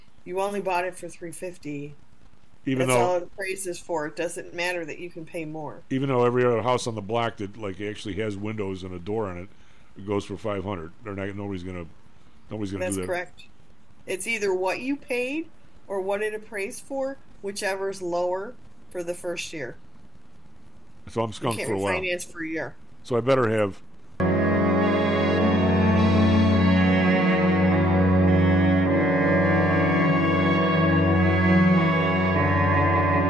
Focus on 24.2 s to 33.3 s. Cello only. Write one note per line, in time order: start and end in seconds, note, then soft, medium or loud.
24.25 25.42 G#3 medium
25.40 26.54 A3 medium
26.57 27.73 F#3 loud
27.72 28.29 E3 medium
28.27 28.88 F#3 medium
28.86 30.07 D3 medium
30.06 31.17 E3 medium
31.18 31.79 F#3 medium
31.78 32.36 E3 medium
32.35 33.30 D3 medium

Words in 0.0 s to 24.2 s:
you only bought it for 350. Even That's all though it praises for. It doesn't matter that you can pay more. even though every other house on the block that like actually has windows and a door on it, it goes for five hundred. They're not. Nobody's gonna. Nobody's gonna That's do that. correct. It's either what you paid or what it appraised for, whichever is lower for the first year. So I'm skunked for a while. refinance for a year. So I better have,